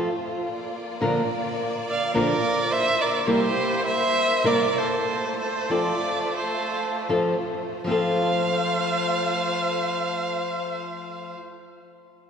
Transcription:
Already playing: violin section A3 F4 C5
0.46 violin section A#3 D5
1.01 nylon-string guitar A#2 D3 F3 A#3 D4 A#4
1.89 violin D5, erhu F5
2.14 nylon-string guitar A#2 D3 F3 A#3 D4 A#4, violin A#4, erhu D5
2.71 violin section A#3 E4 C5, violin C5, erhu E5
3.02 violin A#4, erhu D5
3.21 violin A#4, erhu D5
3.27 nylon-string guitar C3 G3 A#3 E4 A#4, violin G4, erhu C5
3.85 violin C5, erhu E5
4.44 nylon-string guitar C3 G3 A#3 E4 A#4, violin A#4, erhu D5
4.78 violin A4, erhu C5
5.04 violin section A3 F4
5.39 violin A4, erhu C5
5.70 nylon-string guitar F3 C4 F4 A4, violin A4, erhu D5
6.36 violin A4, erhu C5
7.09 nylon-string guitar F3 C4 F4 A4
7.84 nylon-string guitar F3 C4, violin section A3 F4 C5, violin C5, erhu F5
7.89 nylon-string guitar F4 A4

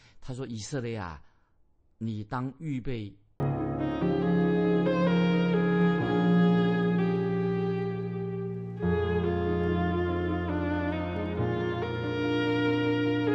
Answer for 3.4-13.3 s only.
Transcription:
Already playing: harp C4 D#4
3.40 harp C#2
3.59 harp D#4
3.80 harp C4, viola D#4
4.01 harp F3, viola G4
4.22 harp C4, viola G#4
4.43 harp D#4
4.64 harp C4
4.86 harp F3, viola C5
5.07 harp C4, viola A#4
5.32 harp D#4
5.53 harp C4, viola G#4
5.79 harp F3
5.99 harp A#1 F3 A#3 C#4 F4, viola G#4
6.98 viola G4
8.80 harp F2, viola G#4
9.04 harp G#3
9.24 harp C4, viola F4
9.47 harp D#4
9.67 harp F4
9.88 harp D#4
10.09 harp C4
10.29 harp D#4
10.49 viola D4, harp F4
10.72 harp D#4
10.92 harp C4, viola D#4
11.15 harp G#3
11.37 harp A#2, viola F4
11.60 harp A#3
11.82 harp C4, viola A#4
12.03 harp D4
12.24 harp F4
12.45 harp D4
12.66 harp C4
12.86 harp D4
13.06 harp F4
13.26 harp D4, viola G#4

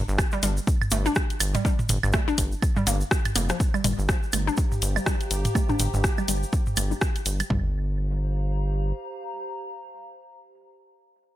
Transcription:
0.08 analog synth bass G1, shaker
0.18 kick, cross-stick, high woodblock, shaker
0.32 synth arpeggio sound G3, shaker
0.43 analog synth bass G1, synth arpeggio sound G3, closed hi-hat, shaker
0.57 shaker
0.67 kick, shaker
0.82 high tom, high woodblock, shaker
0.91 analog synth bass G1, synth arpeggio sound A3, closed hi-hat, shaker
1.06 synth arpeggio sound D4, shaker
1.15 kick, cross-stick, shaker
1.30 closed hi-hat, shaker
1.40 analog synth bass G1, closed hi-hat, high woodblock, shaker
1.55 synth arpeggio sound G3, closed hi-hat, mid tom, shaker
1.65 synth arpeggio sound G3, kick, shaker
1.79 mid tom, shaker
1.89 analog synth bass G1, closed hi-hat, mid tom, shaker
2.03 analog synth bass G1, high tom, high woodblock, shaker
2.13 synth arpeggio sound A3, kick, cross-stick, shaker
2.28 synth arpeggio sound D4, shaker
2.38 analog synth bass G1, kick, closed hi-hat, shaker
2.52 shaker
2.62 kick, high woodblock, shaker
2.76 synth arpeggio sound G3, high tom, shaker
2.87 analog synth bass G1, synth arpeggio sound A#3, closed hi-hat, shaker
3.01 shaker
3.11 kick, cross-stick, shaker
3.25 closed hi-hat, high tom, high woodblock, shaker
3.36 analog synth bass F1, synth arpeggio sound A#3, closed hi-hat, shaker
3.49 synth arpeggio sound F3, cross-stick, closed hi-hat, shaker
3.60 ambient pad G4, synth texture G4, kick, shaker
3.74 synth arpeggio sound G3, high woodblock, shaker
3.84 analog synth bass G1, synth arpeggio sound G3, closed hi-hat, mid tom, shaker
3.93 ambient pad A#5
3.97 analog synth bass G1, ambient pad F5, shaker
4.05 ambient pad C5, kick, cross-stick, shaker
4.23 shaker
4.33 analog synth bass G1, synth arpeggio sound A3, closed hi-hat, high woodblock, shaker
4.47 synth arpeggio sound D4, shaker
4.57 kick, shaker
4.72 high tom, shaker
4.82 analog synth bass G1, closed hi-hat, shaker
4.96 synth arpeggio sound G3, high woodblock, shaker
5.06 synth arpeggio sound G3, kick, cross-stick, shaker
5.21 closed hi-hat, shaker
5.31 analog synth bass G1, closed hi-hat, shaker
5.45 closed hi-hat, mid tom, shaker
5.55 synth arpeggio sound A3, kick, high woodblock, shaker
5.69 synth arpeggio sound D4, mid tom, shaker
5.79 analog synth bass G1, closed hi-hat, mid tom, shaker
5.94 analog synth bass G1, high tom, shaker
6.04 kick, cross-stick, shaker
6.18 synth arpeggio sound G3, high woodblock, shaker
6.28 analog synth bass G1, synth arpeggio sound G3, closed hi-hat, shaker
6.43 shaker
6.53 kick, shaker
6.66 high tom, shaker
6.77 analog synth bass G1, synth arpeggio sound A3, closed hi-hat, high woodblock, shaker
6.91 synth arpeggio sound D4, shaker
7.01 kick, cross-stick, shaker
7.16 closed hi-hat, shaker
7.26 analog synth bass G1, closed hi-hat, shaker
7.40 synth arpeggio sound G3, closed hi-hat, high woodblock, shaker
7.50 analog synth bass G1, synth arpeggio sound G3, ambient pad G4, kick, floor tom
7.59 ambient pad C5
7.67 ambient pad F5
7.73 ambient pad A#5

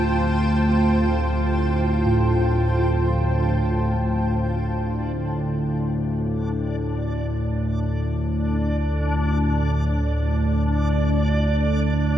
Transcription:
Already playing: synth drone D2 A2, ambient pad F4 C5 G5 A5
2.05 kettle gongs A2
3.94 synth drone D2 A2, synth texture D4 D5

